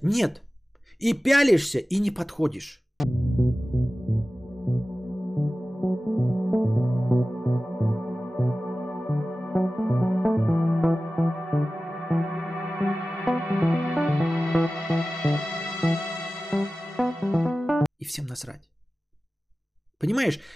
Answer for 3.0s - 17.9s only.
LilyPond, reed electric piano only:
\new Staff \with { instrumentName = "Reed electric piano" } { \clef bass \time 4/4 \key b \minor \tempo 4 = 129 b,8. b,16 r8 b,16 r8 a,16 r4 b,16 r16 | r4 d16 r8. fis16 r16 a16 b,16 fis8 a16 a,16 | b,8. b,16 r8 b,16 r8 a,16 r4 b,16 r16 | r4 d16 r8. fis16 r16 a16 b,16 fis8 a16 a,16 |
e8. e16 r8 e16 r8 d16 r4 e16 r16 | r4 g16 r8. b16 r16 g16 e16 b8 d'16 d16 | e8. e16 r8 e16 r8 d16 r4 e16 r16 | r4 g16 r8. b16 r16 g16 e16 b8 d'16 d16 | }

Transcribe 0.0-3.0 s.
Нет. И пялишься, и не подходишь.